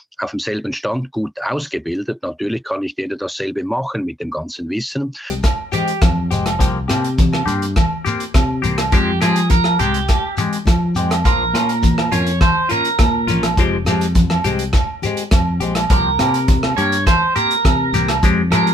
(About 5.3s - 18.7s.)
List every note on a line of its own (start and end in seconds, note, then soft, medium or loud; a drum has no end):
5.30 5.42 C2 medium
5.30 closed hi-hat soft
5.43 kick medium
5.43 cross-stick medium
5.43 closed hi-hat soft
5.43 muted conga soft
5.43 low agogo medium
5.43 shekere medium
5.72 5.92 G#3 soft
5.72 5.91 C4 soft
5.72 5.90 G4 medium
5.72 6.02 G4 medium
5.72 closed hi-hat soft
5.72 high conga medium
5.72 shekere medium
5.88 closed hi-hat soft
6.02 6.29 F2 medium
6.02 kick loud
6.02 cross-stick medium
6.02 closed hi-hat medium
6.02 high conga medium
6.02 low agogo medium
6.02 shekere medium
6.31 6.59 F1 medium
6.31 6.50 G#3 soft
6.31 6.49 C4 soft
6.31 6.49 G4 medium
6.31 closed hi-hat soft
6.31 muted conga soft
6.31 shekere medium
6.46 cross-stick medium
6.46 closed hi-hat soft
6.46 low agogo medium
6.46 shekere soft
6.59 6.87 C2 medium
6.59 6.77 F3 medium
6.59 6.78 A#3 medium
6.59 6.78 C4 medium
6.59 6.78 G4 medium
6.59 kick medium
6.59 closed hi-hat medium
6.59 shekere medium
6.88 7.43 C3 medium
6.88 7.08 A#3 soft
6.88 7.07 C4 medium
6.88 7.06 G4 medium
6.88 cross-stick medium
6.88 closed hi-hat soft
6.88 muted conga soft
6.88 low agogo medium
6.88 shekere medium
7.04 closed hi-hat soft
7.18 kick medium
7.18 closed hi-hat medium
7.18 high conga loud
7.18 shekere medium
7.33 cross-stick medium
7.33 low agogo medium
7.46 7.74 G2 medium
7.46 7.65 A#3 soft
7.46 7.65 C4 soft
7.46 7.64 G4 medium
7.46 closed hi-hat soft
7.46 shekere medium
7.62 closed hi-hat soft
7.76 kick medium
7.76 cross-stick medium
7.76 closed hi-hat soft
7.76 muted conga soft
7.76 high conga medium
7.76 low agogo medium
7.76 shekere medium
8.05 8.24 A#3 soft
8.05 8.24 C4 medium
8.05 8.23 G4 medium
8.05 closed hi-hat soft
8.05 shekere medium
8.20 closed hi-hat soft
8.34 8.62 C3 medium
8.34 kick loud
8.34 cross-stick medium
8.34 closed hi-hat soft
8.34 high conga medium
8.34 low agogo medium
8.34 shekere medium
8.62 8.91 C2 medium
8.62 8.82 A#3 soft
8.62 8.81 C4 medium
8.62 8.81 G4 medium
8.62 closed hi-hat soft
8.62 muted conga soft
8.62 high conga medium
8.62 shekere medium
8.78 cross-stick medium
8.78 closed hi-hat soft
8.78 low agogo medium
8.78 shekere soft
8.92 9.20 F2 medium
8.92 9.10 F3 medium
8.92 9.11 G#3 medium
8.92 9.11 C4 medium
8.92 9.21 G4 medium
8.92 9.11 G4 medium
8.92 kick medium
8.92 closed hi-hat soft
8.92 shekere medium
9.20 9.76 F3 medium
9.20 9.40 G#3 soft
9.20 9.40 C4 soft
9.20 9.39 G4 medium
9.20 9.50 G#4 medium
9.20 cross-stick medium
9.20 closed hi-hat soft
9.20 muted conga soft
9.20 low agogo medium
9.20 shekere medium
9.36 closed hi-hat soft
9.36 shekere soft
9.50 9.79 A#4 medium
9.50 kick medium
9.50 closed hi-hat medium
9.50 high conga loud
9.50 shekere medium
9.64 cross-stick medium
9.64 low agogo medium
9.79 10.07 C2 medium
9.79 9.99 G#3 soft
9.79 9.98 C4 soft
9.79 9.97 G4 soft
9.79 10.34 G4 medium
9.79 closed hi-hat soft
9.79 shekere medium
9.94 closed hi-hat medium
10.09 kick medium
10.09 cross-stick medium
10.09 closed hi-hat soft
10.09 muted conga soft
10.09 low agogo medium
10.09 shekere medium
10.37 10.57 G#3 soft
10.37 10.57 C4 soft
10.37 10.56 G4 soft
10.37 muted clean electric guitar stroke medium
10.37 closed hi-hat soft
10.37 high conga medium
10.37 shekere medium
10.53 closed hi-hat soft
10.66 10.94 F3 medium
10.66 kick loud
10.66 cross-stick medium
10.66 closed hi-hat medium
10.66 high conga medium
10.66 low agogo medium
10.66 shekere medium
10.95 11.23 F2 medium
10.95 11.15 G#3 soft
10.95 11.15 C4 medium
10.95 11.14 G4 medium
10.95 closed hi-hat soft
10.95 muted conga soft
10.95 shekere medium
11.10 cross-stick medium
11.10 closed hi-hat soft
11.10 low agogo medium
11.10 shekere soft
11.25 11.52 A#1 medium
11.25 11.43 F3 medium
11.25 11.43 A#3 medium
11.25 11.44 F4 medium
11.25 12.09 A#4 medium
11.25 muted clean electric guitar stroke medium
11.25 kick medium
11.25 closed hi-hat soft
11.25 shekere medium
11.53 12.08 A#2 medium
11.53 11.73 A#3 soft
11.53 11.73 C#4 soft
11.53 11.72 F4 soft
11.53 cross-stick medium
11.53 closed hi-hat medium
11.53 muted conga soft
11.53 low agogo medium
11.69 closed hi-hat soft
11.69 shekere soft
11.82 kick medium
11.82 closed hi-hat soft
11.82 high conga loud
11.82 shekere medium
11.98 cross-stick medium
11.98 low agogo medium
12.12 12.40 F2 medium
12.12 12.31 A#3 soft
12.12 12.31 C#4 medium
12.12 12.30 F4 soft
12.12 12.41 C#5 medium
12.12 closed hi-hat soft
12.12 shekere medium
12.27 closed hi-hat soft
12.27 shekere soft
12.41 12.70 C5 medium
12.41 kick medium
12.41 cross-stick medium
12.41 closed hi-hat soft
12.41 muted conga soft
12.41 high conga medium
12.41 low agogo medium
12.41 shekere medium
12.69 12.89 A#3 soft
12.69 12.88 C#4 medium
12.69 12.87 F4 soft
12.69 13.54 A#4 medium
12.69 closed hi-hat soft
12.69 shekere medium
12.85 closed hi-hat soft
12.85 shekere soft
12.99 13.26 A#2 medium
12.99 kick medium
12.99 cross-stick medium
12.99 closed hi-hat medium
12.99 high conga medium
12.99 low agogo medium
12.99 shekere medium
13.27 13.55 A#1 medium
13.27 13.47 A#3 soft
13.27 13.47 C#4 soft
13.27 13.46 F4 medium
13.27 closed hi-hat soft
13.27 muted conga soft
13.27 high conga medium
13.27 shekere medium
13.43 cross-stick medium
13.43 closed hi-hat soft
13.43 low agogo medium
13.43 shekere soft
13.57 13.84 F1 medium
13.57 13.76 F3 medium
13.57 13.76 G#3 medium
13.57 13.76 C4 loud
13.57 13.77 G4 loud
13.57 kick medium
13.57 closed hi-hat soft
13.57 shekere medium
13.85 14.40 F2 medium
13.85 14.05 G4 medium
13.85 cross-stick medium
13.85 closed hi-hat soft
13.85 low agogo medium
13.85 shekere medium
13.89 14.06 G#3 soft
13.89 14.06 C4 soft
14.01 closed hi-hat soft
14.01 shekere soft
14.15 kick medium
14.15 closed hi-hat medium
14.15 high conga medium
14.15 shekere medium
14.30 cross-stick medium
14.30 low agogo medium
14.44 14.72 C2 medium
14.44 14.64 G#3 soft
14.44 14.63 C4 medium
14.44 14.62 G4 medium
14.44 closed hi-hat soft
14.44 shekere medium
14.59 closed hi-hat soft
14.73 kick medium
14.73 cross-stick medium
14.73 closed hi-hat soft
14.73 low agogo medium
14.73 shekere medium
15.02 15.22 G#3 soft
15.02 15.22 C4 medium
15.02 15.21 G4 soft
15.02 closed hi-hat soft
15.02 high conga medium
15.02 shekere medium
15.17 closed hi-hat medium
15.31 15.59 F2 medium
15.31 kick loud
15.31 cross-stick medium
15.31 closed hi-hat medium
15.31 high conga medium
15.31 low agogo medium
15.31 shekere medium
15.60 15.88 A#1 medium
15.60 15.80 G#3 soft
15.60 15.79 C4 medium
15.60 15.78 G4 medium
15.60 closed hi-hat soft
15.60 muted conga soft
15.75 cross-stick medium
15.75 closed hi-hat medium
15.75 low agogo medium
15.75 shekere soft
15.90 16.17 C2 medium
15.90 16.08 F3 medium
15.90 16.09 A#3 medium
15.90 16.09 C4 medium
15.90 16.09 G4 medium
15.90 16.74 A#4 medium
15.90 kick medium
15.90 closed hi-hat medium
15.90 shekere medium
16.19 16.74 C3 loud
16.19 16.38 C4 soft
16.19 16.37 G4 soft
16.19 cross-stick medium
16.19 closed hi-hat soft
16.19 muted conga soft
16.19 low agogo medium
16.19 shekere medium
16.23 16.39 A#3 soft
16.34 closed hi-hat soft
16.34 shekere soft
16.48 kick loud
16.48 closed hi-hat medium
16.48 high conga medium
16.48 shekere medium
16.63 cross-stick medium
16.63 low agogo medium
16.77 17.05 G2 loud
16.77 16.95 G4 soft
16.77 17.05 C#5 loud
16.77 closed hi-hat soft
16.81 16.97 A#3 soft
16.92 closed hi-hat medium
17.06 17.35 C5 medium
17.06 kick medium
17.06 cross-stick medium
17.06 closed hi-hat soft
17.06 muted conga soft
17.06 high conga medium
17.06 low agogo medium
17.06 shekere medium
17.36 17.55 A#3 soft
17.36 17.54 C4 soft
17.36 17.53 G4 soft
17.36 18.19 A#4 loud
17.36 closed hi-hat soft
17.36 shekere medium
17.51 closed hi-hat soft
17.64 17.92 C3 medium
17.64 kick medium
17.64 cross-stick medium
17.64 closed hi-hat soft
17.64 high conga medium
17.64 low agogo medium
17.64 shekere medium
17.93 18.21 C2 medium
17.93 18.13 A#3 soft
17.93 18.12 C4 soft
17.93 18.12 G4 medium
17.93 closed hi-hat soft
17.93 muted conga soft
17.93 high conga medium
17.93 shekere loud
18.09 cross-stick medium
18.09 closed hi-hat soft
18.09 low agogo medium
18.09 shekere soft
18.23 18.50 F2 loud
18.23 18.41 G#3 medium
18.23 18.41 C4 medium
18.23 18.42 G4 loud
18.23 muted clean electric guitar stroke medium
18.23 kick medium
18.23 closed hi-hat medium
18.23 shekere medium
18.51 18.73 F3 medium
18.51 18.71 C4 medium
18.51 18.70 G4 medium
18.51 18.73 A#4 medium
18.51 cross-stick medium
18.51 closed hi-hat soft
18.51 low agogo medium
18.51 shekere loud
18.55 18.71 G#3 soft
18.67 closed hi-hat soft
18.67 shekere soft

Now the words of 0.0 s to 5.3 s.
auf demselben Stand gut ausgebildet. Natürlich kann nicht jeder dasselbe machen mit dem ganzen Wissen,